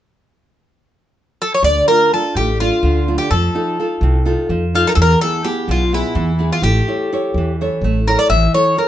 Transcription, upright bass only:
1.63 D2
2.35 A1
2.83 D2
3.31 F2
4.01 C2
4.49 F2
4.97 E2
5.68 B1
6.15 E2
6.62 A1
7.34 E2
7.82 A1
8.29 A1

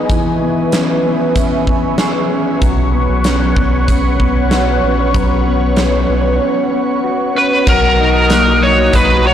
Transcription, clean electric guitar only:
Already playing: B3 D#4 G#4
0.10 E3
0.41 B3
0.73 C#4
1.05 B3
1.36 C#4
1.67 B3
1.99 G#4
2.31 C#4
2.62 F#3
2.93 B3
3.26 C#4
3.58 B3
3.89 C#4
4.20 B3
4.52 F#4
4.84 C#4
5.15 F#3
5.47 B3
5.78 C#4
6.09 B3
6.40 C#4
6.72 B3
7.04 F#4
7.35 C#4
7.66 F#3 F#4
7.99 D#4
8.30 A#3
8.62 D#4
9.25 F#4

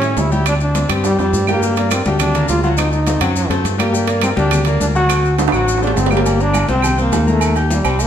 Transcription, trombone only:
Already playing: C#4
0.20 E4
0.34 E4
0.49 D4
0.63 D4
0.92 C4
1.06 G3
1.21 G3
1.50 A#3
1.92 C4
2.06 D4
2.20 D4
2.49 F4
2.64 F4
2.77 D#4
2.93 D#4
3.23 C4
3.36 F#3
3.80 A#3
4.24 C4
4.38 D4
4.81 D4
4.96 F#4
5.53 F#4
5.84 D4
5.97 C4
6.13 A#3
6.42 D4
6.71 C4
7.01 A#3
7.30 A3
7.74 G3
8.02 A#3

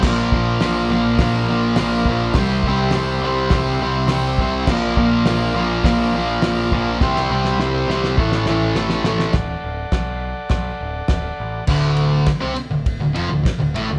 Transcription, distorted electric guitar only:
0.04 A#2 F3 A#3
0.34 A#2 F3 A#3
0.61 A#2 F3 A#3
0.90 A#2 F3 A#3
1.21 A#2 F3 A#3
1.49 A#2 F3 A#3
1.77 A#2 F3 A#3
2.08 A#2 F3 A#3
2.37 C3 G3 C4
2.67 C3 G3 C4
2.96 C3 G3 C4
3.24 C3 G3 C4
3.53 C3 G3 C4
3.82 C3 G3 C4
4.11 C3 G3 C4
4.40 C3 G3 C4
4.69 A#2 F3 A#3
4.97 A#2 F3 A#3
5.27 A#2 F3 A#3
5.55 A#2 F3 A#3
5.84 A#2 F3 A#3
6.14 A#2 F3 A#3
6.43 A#2 F3 A#3
6.72 A#2 F3 A#3
7.01 C3 G3 C4
7.31 C3 G3 C4
7.60 C3 G3 C4
7.88 C3 G3 C4
8.18 A2 E3 A3
8.47 A2 E3 A3
8.77 A2 E3 A3
9.05 A2 E3 A3
11.68 D2 D3
12.28 muted distorted electric guitar stroke
12.40 C3 C4
12.55 muted distorted electric guitar stroke
12.71 D2
13.01 D2
13.14 F2 F3
13.29 D2
13.44 muted distorted electric guitar stroke
13.59 D2
13.74 A2 A3
13.90 D2

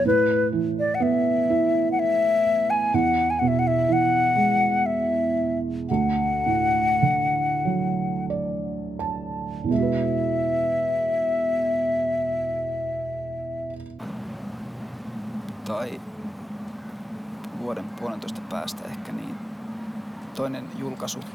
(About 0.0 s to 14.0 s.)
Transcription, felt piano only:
0.05 A2
0.52 E3
1.00 B3
1.50 E4
2.94 E2
3.41 B2
3.88 E3
4.36 G#3
5.91 D2
6.46 A2
7.02 D3
7.65 F#3
8.30 D5
8.99 A5
9.64 E2
9.68 B2 G#3
9.74 E4 F#4
9.82 B4

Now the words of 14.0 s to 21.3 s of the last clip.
tai vuoden puolentoista päästä ehkä niin toinen julkaisu.